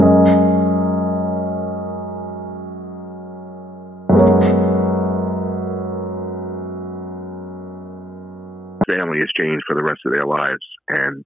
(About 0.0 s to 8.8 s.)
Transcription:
Already playing: F#2 G#3 C#4
0.00 A#4 D#5
4.10 F#2 G#3
4.14 B3 A#4
4.19 C#5

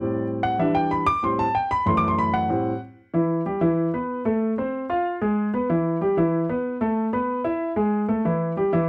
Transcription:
Already playing: A2 G3 C4 D5
0.43 F#5
0.58 E3 G3 D4 E5
0.75 G5
0.91 B5
1.06 D6
1.23 A2 G3 C4 C6
1.39 A5
1.55 G5
1.71 B5
1.86 F#2 E3 A3 C6
1.97 D6
2.08 C6
2.19 B5
2.34 F#5
2.49 A2 G3 C4
3.14 E3 E4
3.46 G3 G4
3.61 E3 E4
3.94 B3 B4
4.25 A3 A4
4.58 C4 C5
4.90 F4 F5
5.21 G#3 G#4
5.54 B3 B4
5.70 E3 E4
6.01 G3 G4
6.17 E3 E4
6.49 B3 B4
6.81 A3 A4
7.13 B3 B4
7.44 E4 E5
7.76 G#3 G#4
8.08 A3 A4
8.25 E3 E4
8.57 G3 G4
8.73 E3 E4

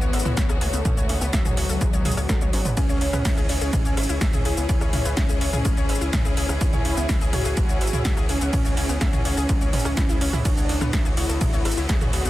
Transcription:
Already playing: D3 E3 B3 F#4 B4 C#5 F#5
0.01 C#2 C#5, shaker
0.13 G#1 E5, open hi-hat, shaker
0.19 shaker
0.25 C#2 E4, mid tom, shaker
0.37 C#2 E5, kick, snare, shaker
0.49 C#2 G#4, cross-stick, shaker
0.61 C#2 A3 G#4, open hi-hat, shaker
0.73 C#2 B3, shaker
0.85 C#4, kick, mid tom, shaker
0.97 C#2 C#5, shaker
1.09 C#2 C#4, open hi-hat, shaker
1.21 C#2 B3, shaker
1.33 F#3 E5, kick, cross-stick, snare, shaker
1.45 C#2 G#4, mid tom, shaker
1.57 C#2 C#5, open hi-hat, shaker
1.69 C#2 A4, shaker
1.81 G#1 G#3, kick, shaker
1.93 C#2 C#5, shaker
2.05 C#2 G#4, mid tom, open hi-hat, shaker
2.11 shaker
2.17 C#2 C#5, cross-stick, shaker
2.29 G#1 A4, kick, snare, high tom, shaker
2.41 C#2 C#5, high tom, shaker
2.53 G#1 C#4, open hi-hat, shaker
2.65 G#1 B3, mid tom, shaker
2.77 C#2 E3 C#4 E4 G#4, kick, ride, shaker
2.84 G#4
2.89 C#2 C#5 G#5, shaker
3.01 C#2 C#4, open hi-hat
3.13 C#2 B3, cross-stick, mid tom, shaker
3.25 C#2 E5, kick, snare, ride, shaker
3.37 C#2 G#4, shaker
3.49 C#2 C#4 C#5, open hi-hat, shaker
3.61 C#2 G#4, shaker
3.73 G#1 G#3, kick, mid tom, ride, shaker
3.85 C#2 C#5, shaker
3.97 G#1 E5, cross-stick, open hi-hat, shaker
4.03 shaker
4.09 C#2 E4, shaker
4.21 E5, kick, snare, ride, shaker
4.33 C#2 G#4, mid tom, shaker
4.45 C#2 E4 G#4, open hi-hat, shaker
4.57 C#2 B3, shaker
4.69 C#2 C#4, kick, ride, shaker
4.81 C#2 C#5, cross-stick, shaker
4.93 C#2 C#4, mid tom, open hi-hat
5.05 C#2 B3, shaker
5.17 C#4 E5, kick, snare, ride, shaker
5.29 C#2 G#4, shaker
5.41 C#2 C#5, open hi-hat, shaker
5.53 C#2 G#4, mid tom, shaker
5.65 G#1 G#3, kick, cross-stick, ride, shaker
5.77 C#2 C#5, shaker
5.89 G#1 E5, open hi-hat, shaker
5.95 shaker
6.01 C#2 E4, shaker
6.13 C#2 E5, kick, snare, mid tom, ride, shaker
6.19 F#5
6.25 C#2 G#4, shaker
6.37 C#2 G#4, open hi-hat, shaker
6.49 C#2 B3, cross-stick, shaker
6.61 C#2 C#4 E4, kick, ride, shaker
6.73 C#2 C#5, mid tom, shaker
6.85 C#2 C#4, open hi-hat
6.97 C#2 B3, shaker
7.09 E5, kick, snare, ride, shaker
7.21 C#2 G#4, shaker
7.33 C#2 F#4 C#5, cross-stick, mid tom, open hi-hat, shaker
7.45 C#2 G#4, shaker
7.57 G#1 G#3, kick, ride, shaker
7.69 C#2 C#5, shaker
7.81 G#1 E5, open hi-hat, shaker
7.87 shaker
7.93 C#2 E4, mid tom, shaker
8.05 E5, kick, snare, ride, shaker
8.17 C#2 G#4, cross-stick, shaker
8.29 C#2 C#4 G#4, open hi-hat, shaker
8.41 C#2 B3, shaker
8.53 C#4, kick, mid tom, ride, shaker
8.65 C#2 C#5, shaker
8.77 C#2 C#4, open hi-hat, shaker
8.89 C#2 B3, shaker
9.01 C#2 C#4 E5, kick, cross-stick, snare, ride, shaker
9.13 C#2 G#4, mid tom, shaker
9.25 C#2 C#5, open hi-hat, shaker
9.37 C#2 G#4, shaker
9.49 G#1 G#3, kick, ride, shaker
9.61 C#2 C#5, shaker
9.73 G#1 C#4, mid tom, open hi-hat, shaker
9.79 shaker
9.85 C#2 C#4, cross-stick, shaker
9.97 C#2 E4, kick, snare, ride, shaker
10.09 C#2 E4, shaker
10.21 C#2 C#4, open hi-hat, shaker
10.33 C#2 E4, mid tom, shaker
10.45 D3 B3 C#4 D4 F#4, kick, ride, shaker
10.54 C#2 C#5 D6, shaker
10.69 C#2 C#4 B5, open hi-hat
10.81 C#2 B3, cross-stick, mid tom, shaker
10.93 C#2 E5, kick, snare, ride, shaker
11.05 C#2 G#4, shaker
11.17 C#2 E4 C#5, open hi-hat, shaker
11.29 C#2 A4, shaker
11.41 G#1 G#3, kick, mid tom, ride, shaker
11.53 C#2 C#5, shaker
11.65 G#1 E5, cross-stick, open hi-hat, shaker
11.71 shaker
11.77 C#2 E4, shaker
11.89 C#2 G#4, kick, snare, ride, shaker
12.01 C#2 G#4, mid tom, shaker
12.13 C#2 F#4 G#4, open hi-hat, shaker
12.25 C#2 B3, shaker

